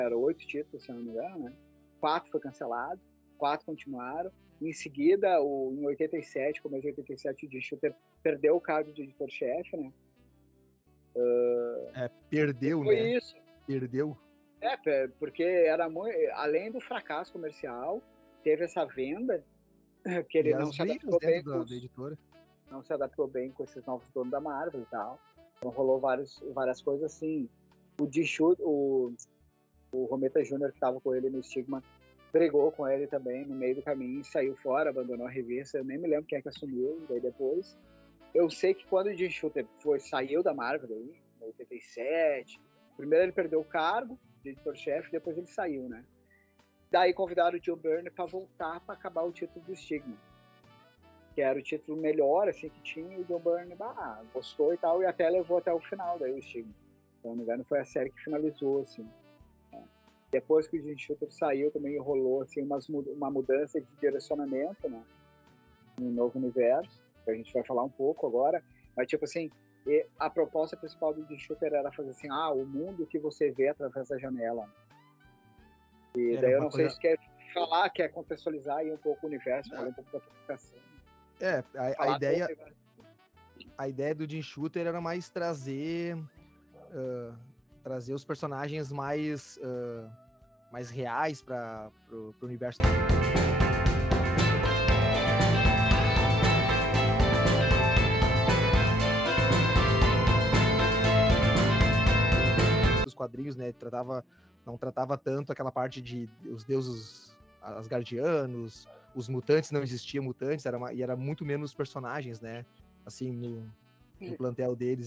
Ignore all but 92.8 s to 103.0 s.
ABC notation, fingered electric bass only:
X:1
M:4/4
L:1/16
Q:1/4=117
K:Am
V:1 name="Fingered electric bass" clef=bass
F,,,2 F,,,2 F,,,2 G,,,2 F,,,2 F,,,2 A,,,2 ^G,,,2 | A,,,2 z A,,, A,,,2 A,,,2 A,,,2 A,,,2 A,,,2 ^G,,,2 | A,,,2 z A,,, A,,,2 A,,,2 A,,,2 A,,,2 A,,,2 A,,,2- | A,,,2 z A,,, A,,,2 A,,,2 A,,,2 A,,,2 A,,,2 ^G,,,2 |
A,,,2 z A,,, A,,,2 A,,,2 A,,,2 A,,,2 A,,,2 ^G,,,2 |]